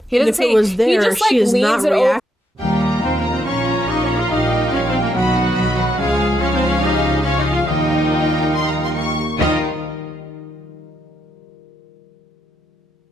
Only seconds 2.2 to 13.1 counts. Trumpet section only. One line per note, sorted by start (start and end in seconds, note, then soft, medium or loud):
2.60 3.01 G4 medium
3.04 3.18 C5 medium
3.18 3.33 A#4 medium
3.33 3.47 C5 medium
3.46 3.89 C#5 medium
3.89 4.03 D#5 medium
4.04 4.18 C#5 medium
4.18 4.32 F5 medium
4.31 4.72 D#5 medium
4.73 4.87 C#5 medium
4.88 4.95 C5 medium
5.03 5.16 A#4 medium
5.16 5.97 F#4 medium
6.00 6.40 G#4 medium
6.40 6.54 C#5 medium
6.55 6.68 C5 medium
6.69 6.82 C#5 medium
6.82 7.24 D#5 medium
7.24 7.38 C#5 medium
7.40 7.53 D#5 medium
7.54 7.68 F5 medium
7.67 8.97 D#5 medium
9.41 9.59 D#5 medium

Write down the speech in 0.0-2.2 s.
He And doesn't if say it was there, he just like she is not it over.